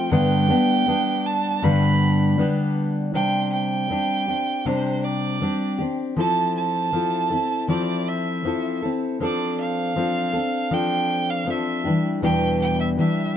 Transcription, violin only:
0.12 1.28 G5 loud
1.26 1.65 A5 medium
1.64 2.39 B5 loud
3.15 3.50 G5 loud
3.53 4.69 G5 loud
4.68 5.06 C5 medium
5.04 5.80 D5 medium
6.20 6.54 A5 loud
6.57 7.66 A5 loud
7.70 8.09 D5 medium
8.08 8.83 E5 medium
9.24 9.57 D5 medium
9.61 10.75 F5 loud
10.74 11.32 G5 loud
11.30 11.52 F5 medium
11.50 12.06 E5 medium
12.24 12.59 G5 loud
12.62 12.79 G5 medium
12.80 12.89 E5 medium
13.00 13.37 E5 medium

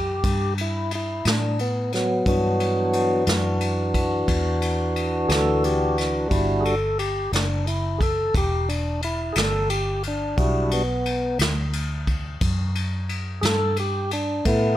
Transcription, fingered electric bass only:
0.00 0.21 F#2 medium
0.24 1.22 G2 medium
1.25 2.23 A2 medium
2.26 3.24 G2 medium
3.27 4.25 F#2 medium
4.28 5.27 E2 medium
5.29 6.28 D2 medium
6.31 7.30 G1 medium
7.32 8.31 F#1 medium
8.35 9.33 E1 medium
9.36 10.35 G1 medium
10.38 11.37 B1 medium
11.39 12.38 D2 medium
12.41 13.40 F#2 medium
13.43 14.42 G2 medium
14.45 14.76 A2 medium

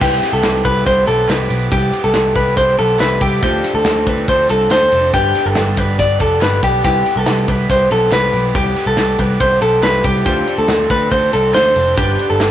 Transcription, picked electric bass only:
0.01 0.19 C2 loud
0.33 0.42 C2 medium
0.44 0.61 C2 loud
0.65 0.83 C2 medium
0.86 1.04 C2 loud
1.08 1.25 B1 medium
1.29 1.47 C2 loud
1.50 1.68 B1 loud
1.72 1.90 C2 loud
2.04 2.13 C2 medium
2.15 2.32 C2 loud
2.36 2.53 C2 medium
2.57 2.75 C2 loud
2.79 2.97 B1 medium
3.00 3.18 C2 loud
3.21 3.39 C2 medium
3.43 3.60 D2 loud
3.74 3.83 D2 medium
3.85 4.03 D2 loud
4.07 4.24 D2 medium
4.28 4.46 D2 loud
4.49 4.67 C2 medium
4.71 4.88 D2 loud
4.92 5.10 F1 medium
5.14 5.31 G1 loud
5.46 5.54 G1 medium
5.56 5.74 G1 loud
5.77 5.95 G1 medium
5.99 6.16 G1 medium
6.20 6.38 F1 medium
6.42 6.59 G1 loud
6.63 6.81 B1 loud
6.84 7.02 C2 loud
7.16 7.25 C2 medium
7.28 7.45 C2 loud
7.48 7.66 C2 medium
7.70 7.87 C2 loud
7.91 8.09 B1 medium
8.12 8.30 C2 loud
8.34 8.51 B1 medium
8.55 8.72 C2 loud
8.86 8.96 C2 medium
8.97 9.15 C2 loud
9.19 9.37 C2 medium
9.40 9.58 C2 loud
9.62 9.79 B1 medium
9.83 10.01 C2 loud
10.04 10.22 C2 medium
10.26 10.44 D2 loud
10.58 10.67 D2 medium
10.69 10.87 D2 loud
10.90 11.08 D2 loud
11.12 11.29 D2 loud
11.34 11.51 C2 medium
11.55 11.73 D2 loud
11.76 11.94 F1 medium
11.97 12.15 G1 loud
12.30 12.39 G1 medium
12.40 12.51 G1 medium

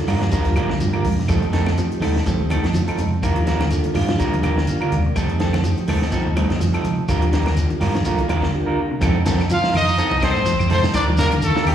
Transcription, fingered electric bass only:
0.08 0.27 G2 medium
0.45 0.54 D#2 medium
0.56 0.78 A2 medium
0.80 1.02 G2 medium
1.05 1.27 F2 medium
1.28 1.78 F2 medium
1.91 muted fingered electric bass stroke soft
2.00 2.20 D#2 medium
2.39 2.59 D#2 medium
2.64 2.83 F2 medium
2.88 muted fingered electric bass stroke soft
2.99 3.18 F2 medium
3.23 3.81 D#2 medium
3.95 4.14 G2 medium
4.33 4.41 D#2 medium
4.44 4.63 D#2 loud
4.82 muted fingered electric bass stroke soft
4.91 5.11 D#2 medium
5.16 5.65 F2 medium
5.77 muted fingered electric bass stroke soft
5.89 6.08 D#2 medium
6.25 6.45 D#2 medium
6.50 6.69 F2 medium
6.74 muted fingered electric bass stroke soft
6.84 7.03 F3 medium
7.08 7.66 D#2 medium
7.81 8.00 G2 medium
8.05 muted fingered electric bass stroke soft
8.18 8.27 D#2 medium
8.29 8.40 D#2 medium
9.01 9.40 F2 loud
9.50 9.60 F3 loud
9.73 9.93 F2 loud
10.11 10.20 C2 medium
10.36 10.55 A2 medium
10.59 10.78 F2 medium
10.94 11.32 D#2 medium
11.42 11.53 D#3 loud
11.65 11.74 D#2 medium

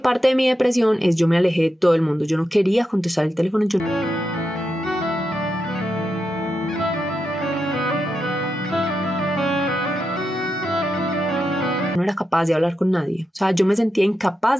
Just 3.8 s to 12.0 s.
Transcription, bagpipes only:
3.86 4.02 C#5 medium
4.02 4.34 B4 medium
4.34 4.56 A4 medium
4.56 4.84 E5 medium
4.84 5.01 F#5 medium
5.01 5.32 E5 medium
5.32 5.60 D5 medium
5.60 5.75 B4 medium
5.60 5.64 E5 medium
5.75 5.79 C#5 medium
5.79 6.69 A4 medium
6.69 6.73 G#5 medium
6.73 6.94 E5 medium
6.73 6.76 F#5 medium
6.94 7.08 D5 medium
7.08 7.25 E5 medium
7.25 7.34 D5 medium
7.34 7.38 E5 medium
7.38 7.42 B4 medium
7.38 7.53 C#5 medium
7.53 7.72 C#5 medium
7.53 7.57 E5 medium
7.72 7.90 B4 medium
7.90 8.15 D5 medium
8.15 8.21 C#5 medium
8.21 8.65 B4 medium
8.65 8.70 F#5 medium
8.70 8.83 E5 medium
8.83 9.03 D5 medium
8.83 8.87 F#5 medium
9.03 9.19 E5 medium
9.19 9.37 D5 medium
9.37 9.60 C#5 medium
9.60 9.67 C#5 medium
9.60 9.63 E5 medium
9.67 9.85 B4 medium
9.85 9.96 D5 medium
9.96 10.00 F#5 medium
10.00 10.16 E5 medium
10.16 10.63 F#5 medium
10.63 10.82 E5 medium
10.82 10.94 D5 medium
10.94 11.09 E5 medium
10.94 10.97 F#5 medium
11.09 11.13 F#5 medium
11.13 11.29 D5 medium
11.29 11.37 C#5 medium
11.37 11.51 C#5 medium
11.37 11.40 E5 medium
11.51 11.61 C#5 medium
11.61 11.79 B4 medium
11.79 11.94 D5 medium

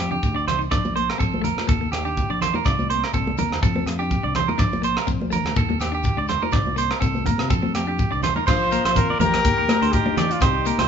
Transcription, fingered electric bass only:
0.00 0.17 F2 medium
0.23 0.45 D2 medium
0.47 0.69 C2 medium
0.72 1.09 A#1 medium
1.20 1.49 A#1 medium
1.57 1.66 A#2 medium
1.69 1.87 D#2 medium
1.92 2.21 D#2 medium
2.30 2.49 A#1 medium
2.66 3.03 C2 medium
3.14 3.43 C2 medium
3.51 3.60 D#2 medium
3.63 3.81 F2 medium
3.86 4.15 F2 medium
4.24 4.43 C2 medium
4.59 4.97 A#1 medium
5.08 5.37 A#1 medium
5.44 5.53 D2 medium
5.57 5.75 D#2 medium
5.80 6.09 D#2 medium
6.17 6.36 C#2 medium
6.53 6.91 C2 medium
7.02 7.31 C2 medium
7.39 7.48 C3 medium
7.51 7.69 F2 medium
7.75 8.04 F2 medium
8.13 8.31 C2 medium
8.48 8.77 A#1 medium
8.85 8.94 A#1 medium
9.09 9.18 A#2 medium
9.20 9.39 A#1 loud
9.45 9.55 D#2 medium
9.57 9.66 D#2 medium
9.82 10.01 D2 medium
10.41 10.70 C2 medium
10.78 10.87 C2 medium

